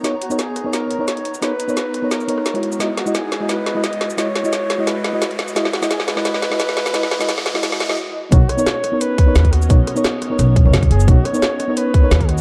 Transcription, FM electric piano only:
\new Staff \with { instrumentName = "FM electric piano" } { \time 4/4 \key b \major \tempo 4 = 174 <b dis' ais' cis''>16 r8 <b dis' ais' cis''>16 r8. <b dis' ais' cis''>4 <b dis' ais' cis''>16 r4 | <b dis' ais' cis''>16 r8 <b dis' ais' cis''>16 r8. <b dis' ais' cis''>8. <b dis' ais' cis''>8. <gis e' fis' cis''>8. | <gis e' fis' dis''>16 r8 <gis e' fis' dis''>16 r8. <gis e' fis' dis''>4 <gis e' fis' dis''>16 r4 | <gis e' fis' dis''>16 r8 <gis e' fis' dis''>16 r8. <gis e' fis' dis''>4 <gis e' fis' dis''>16 r4 |
<gis e' fis' dis''>16 r8 <gis e' fis' dis''>16 r8. <gis e' fis' dis''>4 <gis e' fis' dis''>16 r4 | <gis e' fis' dis''>16 r8 <gis e' fis' dis''>16 r8. <gis e' fis' dis''>4 <gis e' fis' dis''>16 r4 | <b dis' ais' cis''>16 r8 <b dis' ais' cis''>16 r8. <b dis' ais' cis''>4 <b dis' ais' cis''>16 r4 | <b dis' ais' cis''>16 r8 <b dis' ais' cis''>16 r8. <b dis' ais' cis''>4 <b dis' ais' cis''>16 r4 |
<b dis' ais' cis''>16 r8 <b dis' ais' cis''>16 r8. <b dis' ais' cis''>4 <b dis' ais' cis''>16 r4 | }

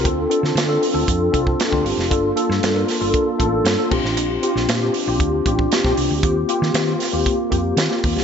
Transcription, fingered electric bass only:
\new Staff \with { instrumentName = "Fingered electric bass" } { \clef bass \time 4/4 \key bes \major \tempo 4 = 116 d,8 r16 d16 d8 r16 d,16 f,8 c,8 r16 d,16 g,,16 f,,16 | g,,8 r16 g,16 g,8 r16 g,,16 r8 a,,8 g,16 r16 bes,,16 a,,16 | bes,,8 r16 bes,,16 bes,8 r16 bes,,16 d,8 a,,8 r16 bes,,16 c,16 d,16 | ees,8 r16 ees16 ees8 r16 ees,16 r8 f,8 ees16 r16 ees,16 c,16 | }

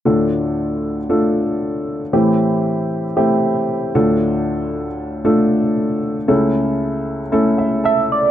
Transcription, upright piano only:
<<
  \new Staff \with { instrumentName = "Upright piano" } { \time 4/4 \key d \minor \tempo 4 = 116 << { r1 | r1 | r1 | r2 r8 e''8 a''4 | } \\ { <a d' f' a'>4.~ <a d' f' a'>16 r16 <a d' f' a'>4.~ <a d' f' a'>16 r16 | <a c' e' g'>4.~ <a c' e' g'>16 r16 <a c' e' g'>4. <a d' f' a'>8~ | <a d' f' a'>4~ <a d' f' a'>16 r8. <a d' f' a'>4.~ <a d' f' a'>16 r16 | <a cis' e' a'>4.~ <a cis' e' a'>16 r16 <a cis' e' a'>4.~ <a cis' e' a'>16 r16 | } >> }
  \new Staff \with { instrumentName = "Upright piano" } { \clef bass \time 4/4 \key d \minor <d, a,>1 | <a, e>2.~ <a, e>8 <d, a,>8~ | <d, a,>2.~ <d, a,>8 r8 | <cis, cis>1 | }
>>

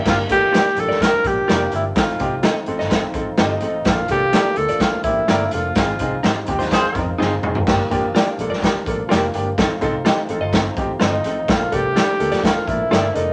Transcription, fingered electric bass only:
\new Staff \with { instrumentName = "Fingered electric bass" } { \clef bass \time 4/4 \key g \minor \tempo 4 = 126 g,,8 a,,8. r16 bes,,16 a,,16 r8 bes,,8 f,,8 g,,8 | a,,8 c,8. r16 a,,16 g,,16 r8 a,,8 g,,8 a,,8 | bes,,8 c,8. r16 d,16 a,,16 r8 bes,,8 g,,8 f,,8 | aes,,8 c,8 aes,8 ees,8 r8 f,8 g,,8 f,,8 |
g,,8 a,,8. r16 bes,,16 a,,16 r8 bes,,8 f,,8 g,,8 | a,,8 c,8. r16 a,,16 g,,8. a,,8 g,,8 a,,8 | bes,,8 c,8. r16 d,16 a,,16 r8 bes,,8 g,,8 f,,8 | }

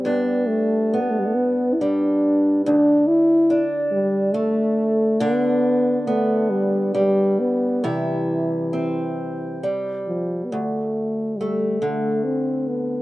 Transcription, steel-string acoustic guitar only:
\new Staff \with { instrumentName = "Steel-string acoustic guitar" } { \clef bass \time 6/8 \key g \mixolydian \tempo 4. = 46 <g, d'>4 b4 g4 | d,4 d'4 a4 | <d d'>4 b4 g4 | <c e'>4 c'4 g4 |
d,4 a8 d4. | }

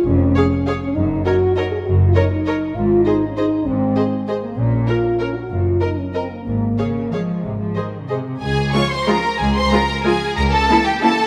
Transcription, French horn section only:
\new Staff \with { instrumentName = "French horn section" } { \time 3/4 \key des \major \tempo 4 = 192 des'2 r8 des'8 | ees'4 ges'4 ees'8 aes'8 | ges'8. f'16 ees'8 ees'4. | f'4 ees'8. des'16 ees'4 |
c'2 r8 bes8 | des'4 f'4 des'8 ges'8 | f'4 ees'8 des'8 c'8 bes8 | bes2 aes4~ |
aes2 r4 | r4 <f des'>4 <f des'>4 | r4 <f des'>4 <f des'>4 | r4 <fes des'>4 <fes des'>4 | }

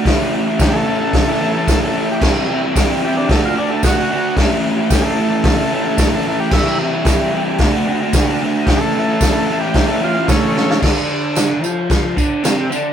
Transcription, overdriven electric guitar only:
\new Staff \with { instrumentName = "Overdriven electric guitar" } { \time 4/4 \key a \mixolydian \tempo 4 = 112 <a, e a cis' e'>8 <e a cis' e'>16 <a cis' e'>16 <a, e a cis' e'>8 <e a cis' e'>16 <a cis' e'>8 <a cis' e'>16 <e a cis' e'>16 <a cis' e'>16 <a, e a cis' e'>16 <a cis' e'>16 <e a cis' e'>8 | <c e g c' e'>8 <e g c' e'>16 <g c' e'>16 <c e g c' e'>8 <e g c' e'>16 <g c' e'>16 <d a d' fis'>16 <a d' fis'>16 <d a d' fis'>16 <a d' fis'>16 <d a d' fis'>16 <a d' fis'>16 <d a d' fis'>8 | <a, e a cis' e'>8 <e a cis' e'>16 <a cis' e'>16 <a, e a cis' e'>8 <e a cis' e'>16 <a cis' e'>8 <a cis' e'>16 <e a cis' e'>16 <a cis' e'>16 <a, e a cis' e'>16 <a cis' e'>16 <e a cis' e'>8 | <c e g c' e'>8 <e g c' e'>16 <g c' e'>16 <c e g c' e'>8 <e g c' e'>16 <g c' e'>16 <d a d' fis'>16 <a d' fis'>16 <d a d' fis'>16 <a d' fis'>16 <d a d' fis'>16 <a d' fis'>16 <d a d' fis'>8 |
<a, e a cis' e'>8 <e a cis' e'>16 <a cis' e'>16 <a, e a cis' e'>8 <e a cis' e'>16 <a cis' e'>8 <a cis' e'>16 <e a cis' e'>16 <a cis' e'>16 <a, e a cis' e'>16 <a cis' e'>16 <e a cis' e'>8 | \key c \lydian <d d'>4. <f f'>4 <d d'>8 <c c'>8 <d d'>8 | }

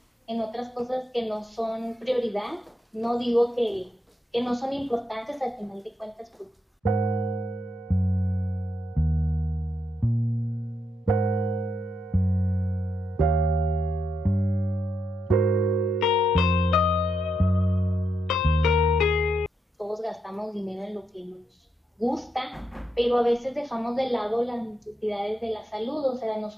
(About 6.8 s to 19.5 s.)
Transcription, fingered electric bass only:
\new Staff \with { instrumentName = "Fingered electric bass" } { \clef bass \time 12/8 \key aes \mixolydian \tempo 4. = 57 aes,4. ges,4. ees,4. bes,4. | aes,4. ges,4. ees,4. g,4. | aes,4. f,4. ges,4. ees,4. | }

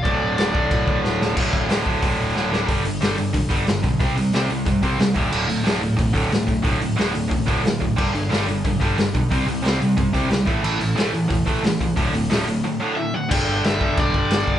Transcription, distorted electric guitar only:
\new Staff \with { instrumentName = "Distorted electric guitar" } { \clef bass \time 4/4 \key c \lydian \tempo 4 = 181 <d, a, d>4. <d, a, d>2~ <d, a, d>8 | <d, a, d>4 <d, a, d>8 <d, a, d>8 <d, a, d>4 <d, a, d>8 <d, a, d>8 | \key g \lydian <g, d g>8 <g, d>8 <g, d g>8 <g, d>8 <g, d>8 <g, d g>8 <g, d>8 <g, d>8 | <c g c'>8 <c g>8 <c g c'>8 <c g>8 <c g>8 <c g c'>8 <c g>8 <d, a, d>8 |
<d, a, d>8 <d, a,>8 <d, a, d>8 <d, a,>8 <d, a,>8 <d, a, d>8 <d, a,>8 <d, a,>8 | <d, a, d>8 <d, a,>8 <d, a, d>8 <d, a,>8 <d, a,>8 <d, a, d>8 <d, a,>8 <d, a,>8 | <g, d g>8 <g, d>8 <g, d g>8 <g, d>8 <g, d>8 <g, d g>8 <g, d>8 <g, d>8 | <c g c'>8 <c g>8 <c g c'>8 <c g>8 <c g>8 <c g c'>8 <c g>8 <a, e a>8 |
<a, e a>8 <a, e>8 <a, e a>8 <a, e>8 <a, e>8 <a, e a>8 <a, e>8 <a, e>8 | <d, a, d>8 <d, a,>8 <d, a, d>8 <d, a,>8 <d, a,>8 <d, a, d>8 <d, a,>8 <d, a,>8 | \key g \major <g, d g>4. <g, d g>2~ <g, d g>8 | }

